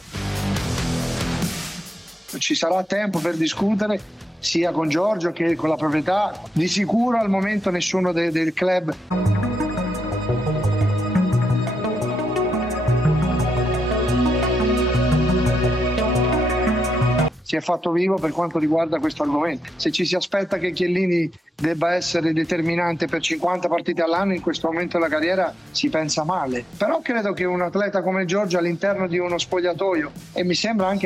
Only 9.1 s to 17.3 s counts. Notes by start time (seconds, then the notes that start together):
Already playing: G#1 G#3 D#4 G#4 B4 D#5
9.26 G#2, shaker
9.43 B3, shaker
9.60 D#4, shaker
9.77 F#3, shaker
9.95 shaker
10.12 G#2, shaker
10.29 B2
10.46 D#3, shaker
10.64 G#2, shaker
10.81 G#2, percussion blips, shaker
10.98 shaker
11.15 F#3, shaker
11.32 B1 B2 B3, shaker
11.50 B2, shaker
11.67 F#4 C#5, percussion blips, shaker
11.84 A3, shaker
12.01 B2, shaker
12.19 D#4, shaker
12.36 F#4 D#5, shaker
12.53 A3, shaker
12.70 shaker
12.88 B2, shaker
13.05 D#3
13.22 F#3, shaker
13.39 B2, shaker
13.57 B2, shaker
13.74 percussion blips, shaker
13.91 A3, shaker
14.08 B2, shaker
14.26 D#4, shaker
14.43 F#4, percussion blips, shaker
14.60 A3, shaker
14.77 shaker
14.94 B2, shaker
15.12 D#3, shaker
15.29 F#3, shaker
15.46 B2, shaker
15.63 B2, shaker
15.98 A3, shaker
16.15 B2, shaker
16.32 D#4, percussion blips, shaker
16.50 F#4, shaker
16.67 A3, shaker
16.84 shaker
17.01 B2, shaker
17.19 D#3, percussion blips, shaker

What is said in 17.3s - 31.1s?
si è fatto vivo per quanto riguarda questo argomento. Se ci si aspetta che Chiellini debba essere determinante per 50 partite all'anno in questo momento della carriera si pensa male. Però credo che un atleta come Giorgio all'interno di uno spogliatoio e mi sembra anche